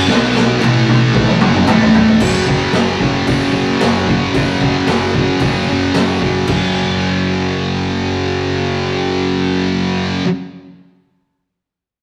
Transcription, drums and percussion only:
0.09 snare
0.34 snare, clap
0.62 clap, high tom
0.88 high tom
1.14 kick, mid tom
1.27 mid tom
1.41 mid tom
1.54 mid tom
1.67 clap, mid tom
1.81 floor tom
1.94 floor tom
2.08 floor tom
2.20 kick, crash
2.48 kick
2.73 snare, open hi-hat
3.01 kick
3.27 kick, open hi-hat
3.81 snare, open hi-hat
4.07 kick
4.34 kick, open hi-hat
4.61 kick
4.87 snare, open hi-hat
5.14 kick
5.40 kick, open hi-hat
5.94 snare, open hi-hat
6.21 kick
6.47 kick, crash

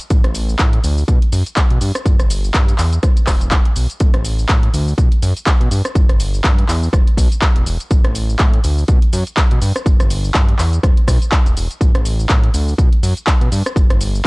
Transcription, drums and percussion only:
0.00 shaker
0.10 kick, closed hi-hat, shaker
0.24 cross-stick, closed hi-hat
0.35 open hi-hat, shaker
0.49 shaker
0.59 kick, clap, closed hi-hat, shaker
0.73 closed hi-hat
0.84 open hi-hat, shaker
0.98 shaker
1.08 kick, closed hi-hat, shaker
1.22 closed hi-hat
1.32 open hi-hat, shaker
1.46 closed hi-hat, shaker
1.56 kick, clap, closed hi-hat, shaker
1.70 closed hi-hat
1.81 open hi-hat, shaker
1.95 cross-stick, closed hi-hat, shaker
2.06 kick, closed hi-hat, shaker
2.20 cross-stick, closed hi-hat, shaker
2.30 open hi-hat, shaker
2.44 shaker
2.54 kick, clap, closed hi-hat, shaker
2.68 closed hi-hat, shaker
2.78 clap, open hi-hat, shaker
2.93 closed hi-hat, shaker
3.03 kick, cross-stick, closed hi-hat, shaker
3.17 closed hi-hat, shaker
3.27 kick, cross-stick, clap, open hi-hat, shaker
3.41 closed hi-hat, shaker
3.51 kick, clap, closed hi-hat, shaker
3.65 closed hi-hat
3.76 open hi-hat, shaker
3.90 closed hi-hat, shaker
4.00 kick, closed hi-hat, shaker
4.14 cross-stick, closed hi-hat
4.25 open hi-hat, shaker
4.39 shaker
4.49 kick, clap, closed hi-hat, shaker
4.63 closed hi-hat
4.74 open hi-hat, shaker
4.88 shaker
4.98 kick, closed hi-hat, shaker
5.12 closed hi-hat
5.22 open hi-hat, shaker
5.37 closed hi-hat, shaker
5.46 kick, clap, closed hi-hat, shaker
5.61 closed hi-hat
5.71 open hi-hat, shaker
5.85 cross-stick, closed hi-hat, shaker
5.95 kick, closed hi-hat, shaker
6.09 cross-stick, closed hi-hat
6.20 open hi-hat, shaker
6.34 shaker
6.44 kick, clap, closed hi-hat, shaker
6.58 closed hi-hat
6.69 clap, open hi-hat, shaker
6.83 shaker
6.93 kick, cross-stick, closed hi-hat, shaker
7.07 closed hi-hat
7.17 kick, open hi-hat, shaker
7.32 closed hi-hat, shaker
7.42 kick, clap, closed hi-hat, shaker
7.56 closed hi-hat
7.66 open hi-hat, shaker
7.80 closed hi-hat, shaker
7.91 kick, closed hi-hat, shaker
8.04 cross-stick, closed hi-hat
8.15 open hi-hat, shaker
8.29 shaker
8.39 kick, clap, closed hi-hat, shaker
8.53 closed hi-hat
8.64 open hi-hat, shaker
8.78 shaker
8.88 kick, closed hi-hat, shaker
9.02 closed hi-hat
9.13 open hi-hat, shaker
9.27 closed hi-hat, shaker
9.37 kick, clap, closed hi-hat, shaker
9.51 closed hi-hat
9.62 open hi-hat, shaker
9.76 cross-stick, closed hi-hat, shaker
9.86 kick, closed hi-hat, shaker
10.00 cross-stick, closed hi-hat, shaker
10.10 open hi-hat, shaker
10.24 shaker
10.34 kick, clap, closed hi-hat, shaker
10.49 closed hi-hat
10.59 clap, open hi-hat, shaker
10.73 closed hi-hat, shaker
10.83 kick, cross-stick, closed hi-hat, shaker
10.97 closed hi-hat
11.08 kick, cross-stick, open hi-hat, shaker
11.22 closed hi-hat, shaker
11.32 kick, clap, closed hi-hat, shaker
11.46 closed hi-hat, shaker
11.57 open hi-hat, shaker
11.71 closed hi-hat, shaker
11.81 kick, closed hi-hat, shaker
11.95 cross-stick, closed hi-hat
12.05 open hi-hat, shaker
12.20 shaker
12.29 kick, clap, closed hi-hat, shaker
12.44 closed hi-hat
12.54 open hi-hat, shaker
12.68 shaker
12.78 kick, closed hi-hat, shaker
12.93 closed hi-hat
13.03 open hi-hat, shaker
13.17 closed hi-hat, shaker
13.27 kick, clap, closed hi-hat, shaker
13.41 closed hi-hat
13.52 open hi-hat, shaker
13.66 cross-stick, closed hi-hat, shaker
13.76 kick, closed hi-hat, shaker
13.90 cross-stick, closed hi-hat
14.01 open hi-hat, shaker
14.15 shaker

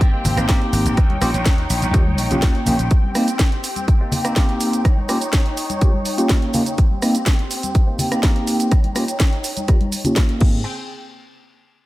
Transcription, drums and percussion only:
0.01 kick, closed hi-hat, tambourine, shaker
0.25 open hi-hat, tambourine, low conga, shaker
0.37 cross-stick, closed hi-hat, tambourine, shaker
0.49 kick, snare, closed hi-hat, shaker
0.61 closed hi-hat, tambourine
0.73 open hi-hat, tambourine, shaker
0.85 closed hi-hat, tambourine, shaker
0.97 kick, cross-stick, closed hi-hat, shaker
1.10 closed hi-hat, tambourine, high conga
1.22 cross-stick, open hi-hat, tambourine, shaker
1.34 closed hi-hat, tambourine, shaker
1.46 kick, snare, closed hi-hat, shaker
1.58 closed hi-hat, tambourine
1.70 open hi-hat, tambourine, shaker
1.82 closed hi-hat, tambourine, high conga, shaker
1.94 kick, closed hi-hat, tambourine, shaker
2.07 high conga
2.18 open hi-hat, tambourine, shaker
2.31 closed hi-hat, tambourine, low conga, shaker
2.42 kick, snare, closed hi-hat, shaker
2.55 closed hi-hat, tambourine
2.66 open hi-hat, tambourine, low conga, shaker
2.79 closed hi-hat, tambourine, shaker
2.91 kick, closed hi-hat, shaker
3.04 high conga
3.15 cross-stick, open hi-hat, tambourine, shaker
3.28 closed hi-hat, tambourine, shaker
3.39 kick, snare, closed hi-hat, shaker
3.52 closed hi-hat
3.64 open hi-hat, tambourine, shaker
3.76 closed hi-hat, tambourine, high conga, shaker
3.88 kick, closed hi-hat, shaker
4.12 open hi-hat, tambourine, low conga, shaker
4.25 cross-stick, closed hi-hat, shaker
4.36 kick, snare, closed hi-hat, tambourine, shaker
4.49 closed hi-hat, tambourine
4.61 open hi-hat, tambourine, shaker
4.73 closed hi-hat, tambourine, shaker
4.85 kick, cross-stick, closed hi-hat, shaker
4.97 high conga
5.09 cross-stick, open hi-hat, shaker
5.21 closed hi-hat, tambourine, shaker
5.33 kick, snare, closed hi-hat, shaker
5.46 closed hi-hat
5.57 open hi-hat, tambourine, shaker
5.70 closed hi-hat, tambourine, high conga, shaker
5.81 kick, closed hi-hat, shaker
5.94 high conga
6.05 open hi-hat, tambourine, shaker
6.18 closed hi-hat, shaker
6.29 kick, snare, closed hi-hat, shaker
6.42 closed hi-hat
6.54 open hi-hat, tambourine, low conga, shaker
6.66 closed hi-hat, tambourine, shaker
6.78 kick, closed hi-hat, shaker
6.91 high conga
7.02 cross-stick, open hi-hat, tambourine, shaker
7.15 closed hi-hat, tambourine, shaker
7.26 kick, snare, closed hi-hat, shaker
7.39 closed hi-hat
7.51 open hi-hat, shaker
7.63 closed hi-hat, tambourine, high conga, shaker
7.75 kick, closed hi-hat, shaker
7.99 open hi-hat, tambourine, low conga, shaker
8.11 cross-stick, closed hi-hat, tambourine, shaker
8.23 kick, snare, closed hi-hat, shaker
8.36 closed hi-hat, tambourine
8.47 open hi-hat, shaker
8.60 closed hi-hat, tambourine, shaker
8.72 kick, cross-stick, closed hi-hat, shaker
8.84 closed hi-hat, tambourine, high conga
8.96 cross-stick, open hi-hat, tambourine, shaker
9.08 closed hi-hat, shaker
9.20 kick, snare, closed hi-hat, tambourine, shaker
9.33 closed hi-hat
9.44 open hi-hat, tambourine, shaker
9.57 closed hi-hat, tambourine, high conga, shaker
9.68 kick, cross-stick, closed hi-hat, shaker
9.81 closed hi-hat, tambourine, high conga
9.92 open hi-hat, tambourine, shaker
10.04 closed hi-hat, tambourine, low conga, shaker
10.16 kick, snare, closed hi-hat, tambourine, shaker
10.29 closed hi-hat, tambourine
10.40 kick, crash, tambourine, low conga
10.53 tambourine

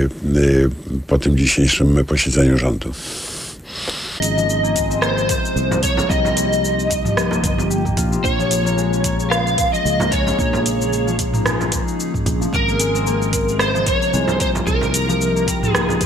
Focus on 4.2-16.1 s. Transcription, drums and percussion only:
4.22 closed hi-hat, cabasa
4.38 cabasa
4.50 cabasa
4.65 cabasa
4.76 kick, closed hi-hat, cabasa
4.91 cabasa
5.02 cross-stick, cabasa
5.18 cabasa
5.29 kick, closed hi-hat, cabasa
5.45 cabasa
5.57 cabasa
5.72 frame drum, cabasa
5.83 kick, closed hi-hat, cabasa
5.97 frame drum, cabasa
6.10 kick, cabasa
6.25 frame drum, cabasa
6.37 closed hi-hat, cabasa
6.53 cabasa
6.65 cabasa
6.79 cabasa
6.90 kick, closed hi-hat, cabasa
7.05 mid tom, cabasa
7.17 cross-stick, cabasa
7.31 frame drum, cabasa
7.44 kick, closed hi-hat, cabasa
7.58 frame drum, cabasa
7.71 cabasa
7.85 kick, mid tom, cabasa
7.97 kick, closed hi-hat, cabasa
8.13 cabasa
8.24 kick, cabasa
8.40 cabasa
8.51 closed hi-hat, cabasa
8.67 cabasa
8.78 cabasa
8.93 cabasa
9.04 kick, closed hi-hat, cabasa
9.20 cabasa
9.31 cross-stick, cabasa
9.47 cabasa
9.58 kick, closed hi-hat, cabasa
9.74 cabasa
9.86 cabasa
10.00 frame drum, cabasa
10.12 kick, closed hi-hat, cabasa
10.27 frame drum, cabasa
10.39 kick, cabasa
10.53 frame drum, cabasa
10.66 closed hi-hat, cabasa
10.82 cabasa
10.93 cabasa
11.08 cabasa
11.19 kick, closed hi-hat, cabasa
11.34 mid tom, cabasa
11.46 cross-stick, cabasa
11.61 frame drum, cabasa
11.72 kick, closed hi-hat, cabasa
11.88 cabasa
12.00 cabasa
12.14 kick, mid tom, cabasa
12.26 kick, closed hi-hat, cabasa
12.42 cabasa
12.53 kick, cabasa
12.69 cabasa
12.80 closed hi-hat, cabasa
12.95 cabasa
13.07 cabasa
13.22 cabasa
13.33 kick, closed hi-hat, cabasa
13.49 cabasa
13.59 cross-stick, cabasa
13.76 cabasa
13.86 kick, closed hi-hat, cabasa
14.02 cabasa
14.14 cabasa
14.28 frame drum, cabasa
14.40 kick, closed hi-hat, cabasa
14.55 frame drum, cabasa
14.67 kick, cabasa
14.81 frame drum, cabasa
14.94 closed hi-hat, cabasa
15.10 cabasa
15.21 cabasa
15.37 cabasa
15.47 kick, closed hi-hat, cabasa
15.63 mid tom, cabasa
15.75 cross-stick, cabasa
15.89 frame drum, cabasa
16.01 kick, closed hi-hat, cabasa

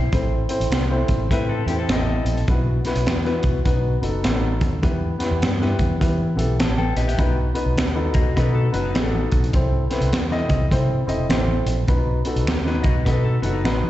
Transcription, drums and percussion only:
0.13 kick, closed hi-hat
0.49 closed hi-hat
0.61 closed hi-hat
0.72 finger snap, snare, closed hi-hat
1.08 kick, closed hi-hat
1.31 kick, closed hi-hat
1.68 closed hi-hat
1.89 finger snap, snare, closed hi-hat
2.26 closed hi-hat
2.38 closed hi-hat
2.48 kick, closed hi-hat
2.85 snare, closed hi-hat
2.96 closed hi-hat
3.06 finger snap, snare, closed hi-hat
3.25 snare
3.43 kick, closed hi-hat
3.65 kick, closed hi-hat
4.03 closed hi-hat
4.24 finger snap, snare, closed hi-hat
4.61 kick, closed hi-hat
4.83 kick, closed hi-hat, muted conga
5.20 snare, closed hi-hat
5.42 finger snap, snare, closed hi-hat, high conga
5.62 snare
5.79 kick, closed hi-hat, low conga
6.01 kick, closed hi-hat, muted conga
6.39 closed hi-hat, muted conga
6.60 finger snap, snare, closed hi-hat, high conga
6.78 high conga
6.97 closed hi-hat
7.09 closed hi-hat
7.18 kick, closed hi-hat, muted conga
7.55 closed hi-hat
7.78 finger snap, snare, closed hi-hat, high conga
8.14 kick, closed hi-hat, low conga
8.37 kick, closed hi-hat, muted conga
8.74 closed hi-hat, muted conga
8.95 finger snap, snare, closed hi-hat, high conga
9.14 high conga
9.32 kick, closed hi-hat
9.44 closed hi-hat
9.53 kick, closed hi-hat, muted conga
9.91 snare, closed hi-hat
10.02 closed hi-hat
10.13 finger snap, snare, closed hi-hat, high conga
10.31 snare
10.49 kick, closed hi-hat, low conga
10.71 kick, closed hi-hat, muted conga
11.08 closed hi-hat, muted conga
11.29 finger snap, snare, closed hi-hat, high conga
11.48 high conga
11.67 closed hi-hat
11.88 kick, closed hi-hat, muted conga
12.25 closed hi-hat
12.36 closed hi-hat
12.47 finger snap, snare, closed hi-hat, high conga
12.66 snare
12.84 kick, closed hi-hat, low conga
13.06 kick, closed hi-hat, muted conga
13.43 closed hi-hat, muted conga
13.65 finger snap, snare, high conga
13.84 high conga

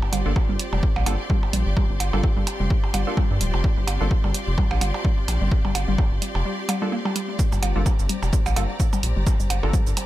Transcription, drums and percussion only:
0.02 percussion blips
0.13 closed hi-hat, percussion blips
0.36 kick, percussion blips
0.59 closed hi-hat
0.73 percussion blips
0.83 kick
0.96 percussion blips
1.06 closed hi-hat, percussion blips
1.30 kick
1.43 percussion blips
1.53 closed hi-hat
1.77 kick, percussion blips
2.00 closed hi-hat, percussion blips
2.13 percussion blips
2.24 kick
2.47 closed hi-hat, percussion blips
2.70 kick
2.84 percussion blips
2.94 closed hi-hat, percussion blips
3.17 kick, percussion blips
3.41 closed hi-hat
3.54 percussion blips
3.64 kick
3.87 closed hi-hat, percussion blips
4.11 kick
4.24 percussion blips
4.34 closed hi-hat
4.58 kick, percussion blips
4.71 percussion blips
4.81 closed hi-hat, percussion blips
4.94 percussion blips
5.05 kick
5.28 closed hi-hat, percussion blips
5.51 kick
5.65 percussion blips
5.75 closed hi-hat, percussion blips
5.98 kick, percussion blips
6.22 closed hi-hat
6.35 percussion blips
6.69 closed hi-hat, percussion blips
7.05 percussion blips
7.16 closed hi-hat
7.39 kick, shaker
7.52 percussion blips, shaker
7.63 closed hi-hat, percussion blips
7.86 kick, percussion blips, shaker
7.99 shaker
8.09 closed hi-hat
8.23 percussion blips, shaker
8.33 kick, shaker
8.46 percussion blips, shaker
8.56 closed hi-hat, percussion blips
8.80 kick, shaker
8.93 percussion blips, shaker
9.03 closed hi-hat
9.27 kick, percussion blips, shaker
9.40 shaker
9.50 closed hi-hat, percussion blips
9.63 percussion blips
9.73 kick, shaker
9.87 shaker
9.97 closed hi-hat, percussion blips

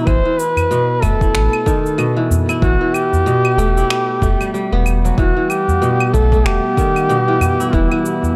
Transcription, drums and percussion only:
0.07 kick, cabasa, claves
0.39 cabasa
0.56 udu, cabasa, claves
0.72 cabasa
1.02 kick, udu, cabasa, claves
1.21 kick, cabasa
1.35 finger snap, cabasa
1.53 claves
1.66 kick, cabasa
1.86 cabasa
1.99 cabasa, claves
2.31 udu, cabasa
2.49 cabasa, claves
2.62 kick, cabasa
2.94 cabasa, claves
3.13 udu, cabasa
3.27 cabasa
3.45 claves
3.59 cabasa
3.77 cabasa
3.90 finger snap, cabasa, claves
4.21 kick, udu, cabasa
4.41 cabasa, claves
4.55 cabasa
4.86 cabasa, claves
5.05 cabasa
5.18 kick, cabasa
5.50 cabasa, claves
5.68 udu, cabasa
5.83 cabasa
6.00 claves
6.13 kick, udu, cabasa
6.32 kick, cabasa
6.46 finger snap, cabasa, claves
6.77 kick, cabasa
6.96 cabasa, claves
7.10 cabasa
7.41 udu, cabasa, claves
7.60 cabasa
7.73 kick, cabasa
7.92 claves
8.05 cabasa
8.23 udu, cabasa

